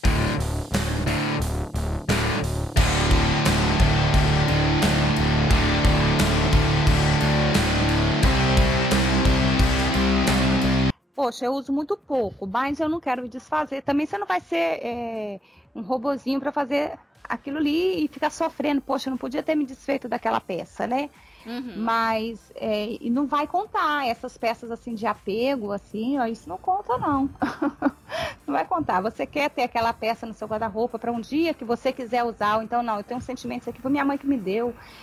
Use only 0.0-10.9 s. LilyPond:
<<
  \new Staff \with { instrumentName = "Distorted electric guitar" } { \time 4/4 \key d \minor \tempo 4 = 88 r1 | <d, a, d a f'>4. <d, a, d a f'>2~ <d, a, d a f'>8 | <d, a, d a f'>4. <a, d a f'>2~ <a, d a f'>8 | <c g c' e' g' c''>4. <c g c' e' g' c''>2~ <c g c' e' g' c''>8 | }
  \new Staff \with { instrumentName = "Distorted electric guitar" } { \clef bass \time 4/4 \key d \minor <d, a, d>8 r4 <d, a, d>8 r4 <d, a, d>8 r8 | <d, a, d>2~ <d, a, d>8 <d, a, d>8 <d, a, d>4 | <d, a, d>2~ <d, a, d>8 <d, a, d>8 <d, a, d>4 | <c g c'>2~ <c g c'>8 <c g c'>8 <c g c'>4 | }
  \new Staff \with { instrumentName = "Distorted electric guitar" } { \clef bass \time 4/4 \key d \minor <d, a, d>8 r4 <d, a, d>8 r4 <d, a, d>8 r8 | <d, a, d>1 | <d, a, d>1 | <c g c'>1 | }
  \new Staff \with { instrumentName = "Picked electric bass" } { \clef bass \time 4/4 \key d \minor d,,8 d,,8 d,,4 d,,8 d,,8 d,,8 d,,8 | d,,4 d,,8 d,,8 d,,8 d,,8 d,,8 d,,8 | d,,8 d,,8 d,,8 d,,8 d,,8 d,8 d,,4 | c,4 c,8 c,8 c,8 c,8 c,8 c,8 | }
  \new DrumStaff \with { instrumentName = "Drums" } \drummode { \time 4/4 <hho bd>8 hho8 <hho sn>8 hho8 hho8 hho8 <hho sn>8 hho8 | <cymc bd>8 <cymc bd>8 <cymc sn>8 <cymc bd>8 <cymc bd>8 cymc8 <cymc sn>8 cymc8 | <cymc bd>8 <cymc bd>8 <cymc sn>8 <cymc bd>8 <cymc bd>8 cymc8 <cymc sn>8 cymc8 | <cymc bd>8 <cymc bd>8 <cymc sn>8 <cymc bd>8 <cymc bd>16 sn16 cymc8 <cymc sn>8 cymc8 | }
>>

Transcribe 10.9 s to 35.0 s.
poxa, eu uso muito pouco, mas eu não quero me desfazer. Também você não vai ser é, um robozinho para fazer aquilo ali e ficar sofrendo, poxa, eu não podia ter me desfeito daquela peça, né? Uhum. Mas é, e não vai contar essas peças assim de apego, assim, ó, isso não conta não. não vai contar. Você quer ter aquela peça no seu guarda-roupa para um dia que você quiser usar, ou então não, eu tenho um sentimento isso aqui foi minha mãe que me deu.